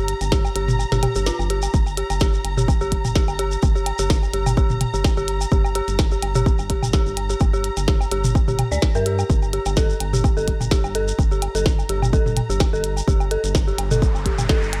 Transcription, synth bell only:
0.32 0.35 G4 medium
0.56 0.61 G4 medium
0.92 0.95 G4 medium
1.03 1.06 G4 medium
1.16 1.18 G4 medium
1.27 1.32 F4 medium
1.50 1.53 G4 medium
1.97 2.01 G4 medium
2.21 2.26 G4 medium
2.57 2.60 G4 medium
2.81 2.86 G4 medium
3.16 3.19 G4 medium
3.39 3.44 G4 loud
3.75 3.78 G4 medium
3.99 4.04 G4 medium
4.34 4.37 G4 medium
4.57 4.63 G4 loud
4.94 4.96 G4 medium
5.17 5.22 G4 loud
5.52 5.55 G4 medium
5.75 5.81 G4 loud
6.12 6.15 G4 medium
6.35 6.40 G4 loud
6.70 6.73 G4 medium
6.93 6.99 G4 loud
7.30 7.33 G4 medium
7.53 7.58 G4 loud
7.88 7.91 G4 medium
8.12 8.17 G4 loud
8.48 8.51 G4 medium
8.72 8.78 D5 medium
8.95 9.00 A#4 medium
9.06 9.11 G4 medium
9.53 9.57 G4 medium
9.77 9.85 A4 medium
10.13 10.16 G4 medium
10.37 10.44 A4 medium
10.71 10.75 G4 medium
10.95 11.03 A4 medium
11.32 11.34 G4 medium
11.55 11.62 A4 medium
11.90 11.93 G4 medium
12.13 12.21 A4 medium
12.50 12.52 G4 medium
12.73 12.80 A4 medium
13.08 13.11 G4 medium
13.31 13.39 A4 medium
13.68 13.70 G4 medium
13.91 13.98 A4 medium
14.26 14.29 G4 medium
14.49 14.57 A4 medium

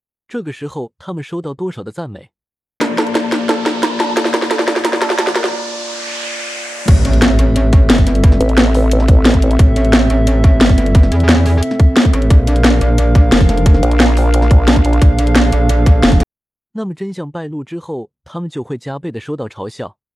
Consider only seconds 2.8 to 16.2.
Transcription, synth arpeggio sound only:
2.81 2.97 A#4 medium
2.98 3.09 A4 loud
3.15 3.26 A4 medium
3.32 3.48 A#4 medium
3.49 3.60 A4 loud
3.66 3.77 A4 medium
3.83 3.99 A#4 medium
4.00 4.10 A4 loud
4.17 4.27 A4 medium
4.34 4.50 A#4 medium
4.51 4.61 A4 medium
4.68 4.78 A4 medium
4.85 5.00 A#4 medium
5.02 5.12 A4 loud
5.19 5.29 A4 medium
5.35 5.51 A#4 medium

